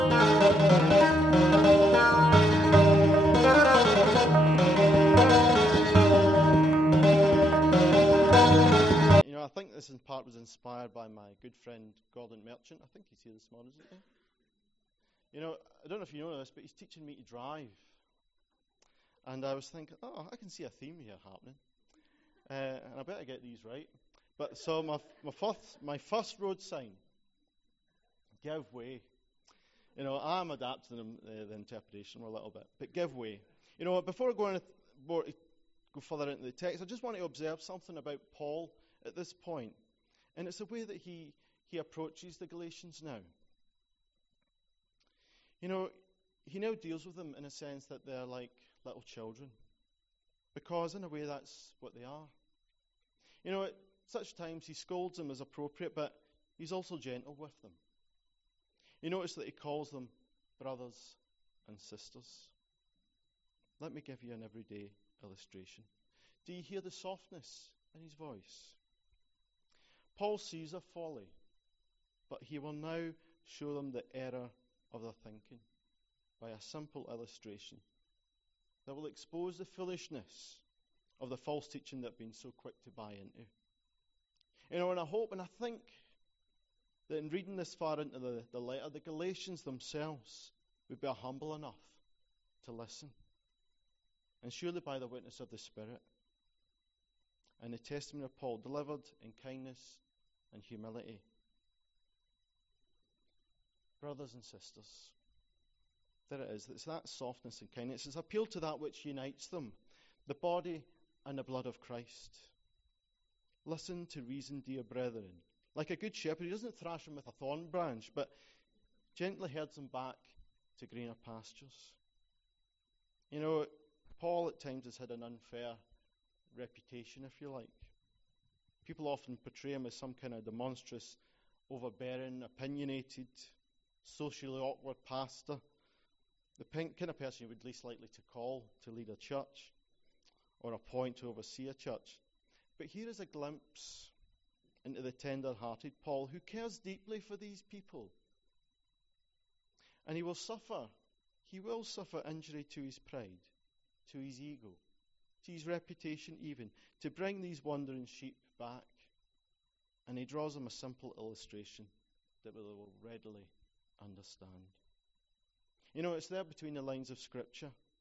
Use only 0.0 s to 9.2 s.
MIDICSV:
0, 0, Header, 1, 4, 480
1, 0, Start_track
1, 0, Tempo, 404313
1, 1323, Time_signature, 4, 2, 24, 8
1, 6109, Tempo, 394477
1, 11058, End_track
2, 0, Start_track
2, 0, Title_t, "Sitar"
2, 0, Program_c, 0, 104
2, 0, Note_on_c, 0, 63, 42
2, 130, Note_on_c, 0, 58, 82
2, 207, Note_off_c, 0, 63, 0
2, 237, Note_on_c, 0, 56, 82
2, 245, Note_off_c, 0, 58, 0
2, 338, Note_on_c, 0, 63, 39
2, 475, Note_off_c, 0, 56, 0
2, 480, Note_on_c, 0, 55, 97
2, 571, Note_off_c, 0, 63, 0
2, 586, Note_off_c, 0, 55, 0
2, 591, Note_on_c, 0, 56, 73
2, 701, Note_off_c, 0, 56, 0
2, 705, Note_on_c, 0, 55, 81
2, 818, Note_off_c, 0, 55, 0
2, 823, Note_on_c, 0, 53, 90
2, 939, Note_off_c, 0, 53, 0
2, 943, Note_on_c, 0, 51, 74
2, 1064, Note_off_c, 0, 51, 0
2, 1072, Note_on_c, 0, 55, 85
2, 1188, Note_off_c, 0, 55, 0
2, 1192, Note_on_c, 0, 63, 98
2, 1309, Note_off_c, 0, 63, 0
2, 1321, Note_on_c, 0, 63, 42
2, 1425, Note_off_c, 0, 63, 0
2, 1439, Note_on_c, 0, 63, 36
2, 1576, Note_on_c, 0, 53, 75
2, 1662, Note_off_c, 0, 63, 0
2, 1676, Note_on_c, 0, 63, 42
2, 1804, Note_off_c, 0, 53, 0
2, 1808, Note_on_c, 0, 55, 89
2, 1860, Note_off_c, 0, 55, 0
2, 1864, Note_on_c, 0, 56, 71
2, 1905, Note_off_c, 0, 63, 0
2, 1942, Note_off_c, 0, 56, 0
2, 1947, Note_on_c, 0, 55, 83
2, 2162, Note_on_c, 0, 63, 35
2, 2297, Note_off_c, 0, 55, 0
2, 2299, Note_on_c, 0, 58, 100
2, 2388, Note_off_c, 0, 63, 0
2, 2534, Note_on_c, 0, 63, 38
2, 2627, Note_off_c, 0, 63, 0
2, 2642, Note_on_c, 0, 63, 40
2, 2759, Note_on_c, 0, 56, 89
2, 2789, Note_off_c, 0, 58, 0
2, 2868, Note_off_c, 0, 63, 0
2, 2881, Note_on_c, 0, 63, 37
2, 2984, Note_off_c, 0, 63, 0
2, 2999, Note_on_c, 0, 63, 37
2, 3117, Note_off_c, 0, 63, 0
2, 3131, Note_on_c, 0, 63, 44
2, 3229, Note_off_c, 0, 56, 0
2, 3234, Note_on_c, 0, 55, 100
2, 3353, Note_off_c, 0, 63, 0
2, 3489, Note_on_c, 0, 63, 37
2, 3595, Note_off_c, 0, 63, 0
2, 3609, Note_on_c, 0, 63, 40
2, 3714, Note_off_c, 0, 63, 0
2, 3728, Note_on_c, 0, 63, 39
2, 3835, Note_off_c, 0, 63, 0
2, 3849, Note_on_c, 0, 63, 44
2, 3966, Note_off_c, 0, 55, 0
2, 3971, Note_on_c, 0, 58, 86
2, 4070, Note_off_c, 0, 63, 0
2, 4079, Note_on_c, 0, 60, 103
2, 4092, Note_off_c, 0, 58, 0
2, 4196, Note_off_c, 0, 60, 0
2, 4201, Note_on_c, 0, 62, 107
2, 4323, Note_off_c, 0, 62, 0
2, 4328, Note_on_c, 0, 60, 104
2, 4443, Note_on_c, 0, 58, 89
2, 4449, Note_off_c, 0, 60, 0
2, 4563, Note_off_c, 0, 58, 0
2, 4568, Note_on_c, 0, 56, 94
2, 4688, Note_off_c, 0, 56, 0
2, 4693, Note_on_c, 0, 55, 92
2, 4777, Note_off_c, 0, 55, 0
2, 4782, Note_on_c, 0, 58, 69
2, 4807, Note_off_c, 0, 58, 0
2, 4819, Note_on_c, 0, 56, 87
2, 4922, Note_off_c, 0, 56, 0
2, 4926, Note_on_c, 0, 58, 90
2, 5034, Note_off_c, 0, 58, 0
2, 5052, Note_on_c, 0, 63, 38
2, 5267, Note_off_c, 0, 63, 0
2, 5301, Note_on_c, 0, 63, 39
2, 5440, Note_on_c, 0, 53, 86
2, 5506, Note_off_c, 0, 63, 0
2, 5520, Note_on_c, 0, 63, 40
2, 5649, Note_off_c, 0, 53, 0
2, 5654, Note_on_c, 0, 55, 94
2, 5739, Note_off_c, 0, 63, 0
2, 5775, Note_on_c, 0, 63, 38
2, 5871, Note_off_c, 0, 63, 0
2, 5885, Note_on_c, 0, 63, 38
2, 6000, Note_off_c, 0, 63, 0
2, 6014, Note_on_c, 0, 63, 41
2, 6132, Note_off_c, 0, 55, 0
2, 6139, Note_on_c, 0, 58, 119
2, 6189, Note_off_c, 0, 63, 0
2, 6194, Note_on_c, 0, 60, 87
2, 6197, Note_off_c, 0, 58, 0
2, 6259, Note_off_c, 0, 60, 0
2, 6287, Note_on_c, 0, 58, 112
2, 6514, Note_off_c, 0, 58, 0
2, 6529, Note_on_c, 0, 58, 70
2, 6596, Note_off_c, 0, 58, 0
2, 6603, Note_on_c, 0, 56, 102
2, 6723, Note_on_c, 0, 63, 43
2, 6838, Note_off_c, 0, 63, 0
2, 6853, Note_on_c, 0, 63, 42
2, 6951, Note_off_c, 0, 63, 0
2, 6965, Note_on_c, 0, 63, 36
2, 7085, Note_off_c, 0, 56, 0
2, 7090, Note_on_c, 0, 55, 87
2, 7185, Note_off_c, 0, 63, 0
2, 7217, Note_on_c, 0, 63, 38
2, 7310, Note_off_c, 0, 63, 0
2, 7324, Note_on_c, 0, 63, 41
2, 7436, Note_off_c, 0, 63, 0
2, 7451, Note_on_c, 0, 63, 41
2, 7553, Note_off_c, 0, 63, 0
2, 7568, Note_on_c, 0, 63, 40
2, 7662, Note_off_c, 0, 63, 0
2, 7677, Note_on_c, 0, 63, 46
2, 7758, Note_off_c, 0, 55, 0
2, 7775, Note_off_c, 0, 63, 0
2, 7789, Note_on_c, 0, 63, 35
2, 7905, Note_off_c, 0, 63, 0
2, 7919, Note_on_c, 0, 63, 42
2, 8143, Note_off_c, 0, 63, 0
2, 8271, Note_on_c, 0, 53, 72
2, 8395, Note_off_c, 0, 53, 0
2, 8400, Note_on_c, 0, 55, 86
2, 8641, Note_on_c, 0, 63, 36
2, 8746, Note_off_c, 0, 63, 0
2, 8760, Note_on_c, 0, 63, 42
2, 8863, Note_off_c, 0, 63, 0
2, 8877, Note_on_c, 0, 63, 44
2, 9071, Note_off_c, 0, 55, 0
2, 9102, Note_off_c, 0, 63, 0
2, 9122, Note_on_c, 0, 63, 42
2, 9248, Note_on_c, 0, 53, 81
2, 9341, Note_off_c, 0, 63, 0
2, 9355, Note_on_c, 0, 63, 38
2, 9487, Note_off_c, 0, 53, 0
2, 9492, Note_on_c, 0, 55, 99
2, 9580, Note_off_c, 0, 63, 0
2, 9726, Note_on_c, 0, 63, 42
2, 9844, Note_off_c, 0, 63, 0
2, 9859, Note_on_c, 0, 63, 40
2, 9930, Note_off_c, 0, 55, 0
2, 9979, Note_on_c, 0, 58, 114
2, 10071, Note_off_c, 0, 63, 0
2, 10090, Note_on_c, 0, 63, 42
2, 10198, Note_off_c, 0, 63, 0
2, 10213, Note_on_c, 0, 63, 41
2, 10369, Note_off_c, 0, 58, 0
2, 10383, Note_on_c, 0, 58, 73
2, 10426, Note_off_c, 0, 63, 0
2, 10444, Note_off_c, 0, 58, 0
2, 10455, Note_on_c, 0, 56, 104
2, 10676, Note_on_c, 0, 63, 40
2, 10792, Note_off_c, 0, 63, 0
2, 10807, Note_on_c, 0, 63, 46
2, 10920, Note_off_c, 0, 56, 0
2, 10925, Note_on_c, 0, 55, 93
2, 11020, Note_off_c, 0, 63, 0
2, 11058, Note_off_c, 0, 55, 0
2, 11058, End_track
3, 0, Start_track
3, 0, Title_t, "Tanpura"
3, 0, Program_c, 1, 104
3, 0, Note_on_c, 1, 39, 60
3, 0, Note_on_c, 1, 46, 60
3, 0, Note_on_c, 1, 51, 60
3, 20, Note_off_c, 1, 51, 0
3, 20, Note_on_c, 1, 51, 55
3, 662, Note_off_c, 1, 51, 0
3, 662, Note_on_c, 1, 51, 69
3, 1301, Note_off_c, 1, 39, 0
3, 1305, Note_on_c, 1, 39, 76
3, 1921, Note_off_c, 1, 46, 0
3, 1921, Note_on_c, 1, 46, 62
3, 2566, Note_off_c, 1, 51, 0
3, 2566, Note_on_c, 1, 51, 71
3, 3200, Note_off_c, 1, 51, 0
3, 3200, Note_on_c, 1, 51, 76
3, 3820, Note_off_c, 1, 39, 0
3, 3825, Note_on_c, 1, 39, 74
3, 4443, Note_off_c, 1, 46, 0
3, 4448, Note_on_c, 1, 46, 70
3, 5071, Note_off_c, 1, 51, 0
3, 5071, Note_on_c, 1, 51, 75
3, 5694, Note_off_c, 1, 51, 0
3, 5694, Note_on_c, 1, 51, 71
3, 6306, Note_off_c, 1, 39, 0
3, 6311, Note_on_c, 1, 39, 64
3, 6956, Note_off_c, 1, 46, 0
3, 6961, Note_on_c, 1, 46, 63
3, 7573, Note_off_c, 1, 51, 0
3, 7573, Note_on_c, 1, 51, 65
3, 8197, Note_off_c, 1, 51, 0
3, 8197, Note_on_c, 1, 51, 66
3, 8837, Note_off_c, 1, 39, 0
3, 8842, Note_on_c, 1, 39, 69
3, 9470, Note_off_c, 1, 46, 0
3, 9475, Note_on_c, 1, 46, 67
3, 10105, Note_off_c, 1, 51, 0
3, 10105, Note_on_c, 1, 51, 65
3, 10737, Note_off_c, 1, 51, 0
3, 10737, Note_on_c, 1, 51, 63
3, 11058, Note_off_c, 1, 39, 0
3, 11058, Note_off_c, 1, 46, 0
3, 11058, Note_off_c, 1, 51, 0
3, 11058, End_track
4, 0, Start_track
4, 0, Title_t, "Tabla"
4, 120, Note_on_c, 9, 37, 63
4, 239, Note_off_c, 9, 37, 0
4, 361, Note_on_c, 9, 60, 86
4, 480, Note_off_c, 9, 60, 0
4, 601, Note_on_c, 9, 37, 73
4, 717, Note_on_c, 9, 62, 66
4, 720, Note_off_c, 9, 37, 0
4, 836, Note_off_c, 9, 62, 0
4, 839, Note_on_c, 9, 62, 82
4, 957, Note_off_c, 9, 62, 0
4, 957, Note_on_c, 9, 62, 72
4, 1075, Note_on_c, 9, 37, 62
4, 1076, Note_off_c, 9, 62, 0
4, 1194, Note_off_c, 9, 37, 0
4, 1196, Note_on_c, 9, 62, 64
4, 1313, Note_on_c, 9, 60, 86
4, 1315, Note_off_c, 9, 62, 0
4, 1431, Note_off_c, 9, 60, 0
4, 1548, Note_on_c, 9, 62, 69
4, 1666, Note_off_c, 9, 62, 0
4, 1795, Note_on_c, 9, 60, 80
4, 1914, Note_off_c, 9, 60, 0
4, 2042, Note_on_c, 9, 37, 61
4, 2161, Note_off_c, 9, 37, 0
4, 2285, Note_on_c, 9, 62, 91
4, 2401, Note_off_c, 9, 62, 0
4, 2401, Note_on_c, 9, 62, 71
4, 2520, Note_off_c, 9, 62, 0
4, 2520, Note_on_c, 9, 37, 66
4, 2638, Note_off_c, 9, 37, 0
4, 2638, Note_on_c, 9, 62, 61
4, 2757, Note_off_c, 9, 62, 0
4, 2757, Note_on_c, 9, 60, 79
4, 2757, Note_on_c, 9, 64, 72
4, 2876, Note_off_c, 9, 60, 0
4, 2876, Note_off_c, 9, 64, 0
4, 3001, Note_on_c, 9, 62, 65
4, 3120, Note_off_c, 9, 62, 0
4, 3249, Note_on_c, 9, 60, 113
4, 3249, Note_on_c, 9, 64, 102
4, 3368, Note_off_c, 9, 60, 0
4, 3368, Note_off_c, 9, 64, 0
4, 3487, Note_on_c, 9, 62, 98
4, 3606, Note_off_c, 9, 62, 0
4, 3728, Note_on_c, 9, 60, 79
4, 3847, Note_off_c, 9, 60, 0
4, 3965, Note_on_c, 9, 37, 60
4, 4084, Note_off_c, 9, 37, 0
4, 4214, Note_on_c, 9, 60, 91
4, 4333, Note_off_c, 9, 60, 0
4, 4446, Note_on_c, 9, 62, 69
4, 4565, Note_off_c, 9, 62, 0
4, 4681, Note_on_c, 9, 62, 74
4, 4799, Note_off_c, 9, 62, 0
4, 4806, Note_on_c, 9, 62, 69
4, 4919, Note_on_c, 9, 37, 68
4, 4925, Note_off_c, 9, 62, 0
4, 5037, Note_off_c, 9, 37, 0
4, 5043, Note_on_c, 9, 62, 71
4, 5158, Note_on_c, 9, 60, 92
4, 5161, Note_off_c, 9, 62, 0
4, 5277, Note_off_c, 9, 60, 0
4, 5399, Note_on_c, 9, 62, 71
4, 5518, Note_off_c, 9, 62, 0
4, 5634, Note_on_c, 9, 62, 81
4, 5747, Note_off_c, 9, 62, 0
4, 5747, Note_on_c, 9, 62, 58
4, 5866, Note_off_c, 9, 62, 0
4, 5867, Note_on_c, 9, 37, 67
4, 5985, Note_off_c, 9, 37, 0
4, 5991, Note_on_c, 9, 62, 72
4, 6100, Note_on_c, 9, 60, 85
4, 6100, Note_on_c, 9, 64, 87
4, 6110, Note_off_c, 9, 62, 0
4, 6222, Note_off_c, 9, 60, 0
4, 6222, Note_off_c, 9, 64, 0
4, 6346, Note_on_c, 9, 64, 61
4, 6467, Note_off_c, 9, 64, 0
4, 6583, Note_on_c, 9, 62, 77
4, 6704, Note_off_c, 9, 62, 0
4, 6710, Note_on_c, 9, 62, 61
4, 6832, Note_off_c, 9, 62, 0
4, 6833, Note_on_c, 9, 37, 66
4, 6954, Note_off_c, 9, 37, 0
4, 6964, Note_on_c, 9, 62, 65
4, 7083, Note_on_c, 9, 60, 117
4, 7083, Note_on_c, 9, 64, 101
4, 7085, Note_off_c, 9, 62, 0
4, 7205, Note_off_c, 9, 60, 0
4, 7205, Note_off_c, 9, 64, 0
4, 7314, Note_on_c, 9, 62, 94
4, 7436, Note_off_c, 9, 62, 0
4, 7558, Note_on_c, 9, 60, 74
4, 7680, Note_off_c, 9, 60, 0
4, 7800, Note_on_c, 9, 37, 67
4, 7922, Note_off_c, 9, 37, 0
4, 8036, Note_on_c, 9, 60, 94
4, 8158, Note_off_c, 9, 60, 0
4, 8283, Note_on_c, 9, 37, 76
4, 8398, Note_on_c, 9, 62, 69
4, 8405, Note_off_c, 9, 37, 0
4, 8520, Note_off_c, 9, 62, 0
4, 8522, Note_on_c, 9, 62, 81
4, 8644, Note_off_c, 9, 62, 0
4, 8652, Note_on_c, 9, 62, 69
4, 8763, Note_on_c, 9, 37, 66
4, 8774, Note_off_c, 9, 62, 0
4, 8884, Note_off_c, 9, 37, 0
4, 8886, Note_on_c, 9, 62, 73
4, 9004, Note_on_c, 9, 60, 86
4, 9008, Note_off_c, 9, 62, 0
4, 9126, Note_off_c, 9, 60, 0
4, 9239, Note_on_c, 9, 62, 73
4, 9361, Note_off_c, 9, 62, 0
4, 9482, Note_on_c, 9, 62, 83
4, 9601, Note_off_c, 9, 62, 0
4, 9601, Note_on_c, 9, 62, 62
4, 9718, Note_on_c, 9, 37, 58
4, 9723, Note_off_c, 9, 62, 0
4, 9840, Note_off_c, 9, 37, 0
4, 9845, Note_on_c, 9, 62, 75
4, 9954, Note_on_c, 9, 60, 96
4, 9954, Note_on_c, 9, 64, 76
4, 9967, Note_off_c, 9, 62, 0
4, 10076, Note_off_c, 9, 60, 0
4, 10076, Note_off_c, 9, 64, 0
4, 10192, Note_on_c, 9, 64, 66
4, 10314, Note_off_c, 9, 64, 0
4, 10438, Note_on_c, 9, 62, 86
4, 10560, Note_off_c, 9, 62, 0
4, 10562, Note_on_c, 9, 62, 78
4, 10684, Note_off_c, 9, 62, 0
4, 10685, Note_on_c, 9, 37, 73
4, 10792, Note_on_c, 9, 62, 68
4, 10807, Note_off_c, 9, 37, 0
4, 10913, Note_off_c, 9, 62, 0
4, 10915, Note_on_c, 9, 60, 118
4, 10915, Note_on_c, 9, 64, 118
4, 11036, Note_off_c, 9, 60, 0
4, 11036, Note_off_c, 9, 64, 0
4, 11058, End_track
0, 0, End_of_file